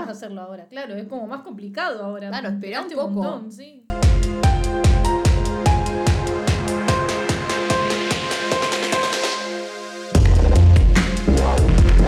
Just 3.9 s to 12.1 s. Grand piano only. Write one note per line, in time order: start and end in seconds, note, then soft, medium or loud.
3.90 4.36 F5 medium
4.43 4.97 G5 medium
5.05 5.58 A#5 medium
5.66 6.19 G#5 medium
6.88 7.62 C5 medium
7.70 8.44 C5 medium
8.52 8.91 C5 loud
8.92 9.32 C5 loud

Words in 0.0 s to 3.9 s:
vas a hacerlo ahora? Claro, es como más complicado ahora. Claro, espera un poco. montón, sí.